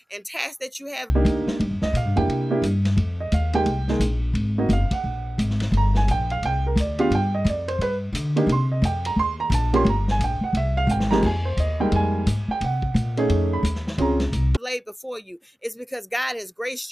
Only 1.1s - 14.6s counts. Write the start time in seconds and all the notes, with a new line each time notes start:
Already playing: C2 G5
1.15 A#3 D4 D#4 G4
1.25 D#2, hi-hat pedal, ride
1.46 muted upright bass stroke, snare
1.59 G2, ride
1.71 F2
1.82 C#2 D#5, snare
1.93 A#2 F5, hi-hat pedal, ride
2.05 G2
2.16 F2 A#3 D4 E4 G4 G5, ride
2.27 C3, ride
2.50 A#3 D4 E4 G4
2.62 G2, hi-hat pedal, ride
2.85 snare, ride
2.97 F2, ride
3.20 D#5
3.32 D#2 F5, hi-hat pedal, ride
3.53 G#3 A#3 D#4 G4 G5, ride
3.65 C2, ride
3.88 G#3 A#3 D#4 G#4, snare
4.00 A#1, hi-hat pedal, ride
4.33 G#1, ride
4.58 A#3 C4 D#4 F#4 D#5
4.69 F#1, hi-hat pedal, ride
4.73 F5
4.90 F#5, muted upright bass stroke, kick, ride
5.04 A#1
5.38 G#1, hi-hat pedal, ride
5.50 snare
5.60 snare, ride
5.72 G1, ride
5.77 A#5
5.95 G#5, snare
6.08 A#1 G5, hi-hat pedal, ride
6.30 F5, ride
6.42 C2 G5, ride
6.66 A#4
6.76 D2, hi-hat pedal, ride
6.80 D5
6.99 B3 D4 F4 G4 F5, ride
7.10 G2, ride
7.15 G5
7.35 D#5
7.45 F2, hi-hat pedal, ride
7.49 D5
7.68 C5, ride
7.78 G2 B4, ride
8.13 D3, hi-hat pedal, ride
8.36 A#3 D4 D#4 G4, ride
8.47 C3, ride
8.52 C6
8.72 D#5
8.82 F2 G5, hi-hat pedal, ride
9.05 A#5, ride
9.16 D#2 C6
9.40 A#5
9.50 A#1, hi-hat pedal, ride
9.54 A5
9.73 A#3 C#4 F4 G4 C6, ride
9.85 G1, ride
9.89 A#5
10.08 G#5, snare
10.19 A#1, hi-hat pedal, ride
10.24 G5
10.41 F#5, muted upright bass stroke
10.53 C2, ride
10.57 E5
10.77 F5
10.87 G#1 F#5, hi-hat pedal
10.91 G5
11.00 snare
11.11 F2 G#3 A#3 D#4 G4 A#5, snare
11.22 F2 G#5, kick, crash
11.45 C5
11.57 D#2 D#5, hi-hat pedal, ride
11.80 G3 G#3 A#3 D#4 G5
11.92 F2 G#5, ride
12.26 G#2, hi-hat pedal, ride
12.48 G5, muted upright bass stroke
12.61 C3 F#5, ride
12.82 kick
12.94 A#2, hi-hat pedal, ride
13.17 A3 C#4 D#4 G#4, ride
13.29 F2, ride
13.53 B5
13.63 D#2, hi-hat pedal, ride
13.75 snare
13.87 snare
13.98 C#2 C4 C#4 F4 G#4 A#5, ride
14.20 snare, ride
14.32 C2, hi-hat pedal, ride